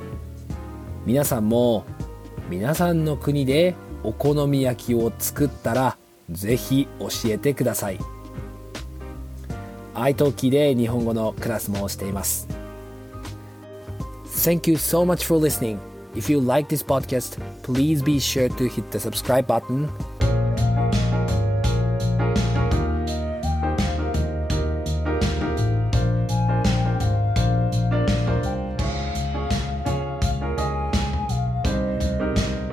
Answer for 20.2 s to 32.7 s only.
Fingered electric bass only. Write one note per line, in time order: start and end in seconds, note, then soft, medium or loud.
20.21 20.51 A#1 medium
20.58 20.87 A#1 medium
20.93 21.22 A#1 medium
21.29 21.58 G#1 medium
21.64 21.93 A#1 medium
22.00 22.29 A#1 medium
22.36 22.65 A#1 medium
22.72 23.30 D#2 medium
23.43 23.72 D#2 medium
23.79 24.08 D#2 medium
24.14 24.44 D#2 medium
24.50 24.79 D#2 medium
24.86 25.15 D#2 medium
25.22 25.51 D#2 medium
25.58 25.87 A1 medium
25.93 26.22 A#1 medium
26.29 26.58 A#1 medium
26.65 26.94 A#1 medium
27.00 27.30 G#1 medium
27.36 27.65 A#1 medium
27.72 28.01 A#1 medium
28.08 28.37 A#1 medium
28.43 28.72 C2 medium
28.79 29.08 C#2 loud
29.15 29.44 C#2 medium
29.51 29.80 C#2 medium
29.86 30.15 C#3 medium
30.22 30.51 C#2 medium
30.58 30.87 C#2 medium
30.94 31.23 C#2 medium
31.29 31.58 B1 medium
31.65 31.94 C2 loud
32.00 32.29 C2 medium
32.36 32.65 C2 medium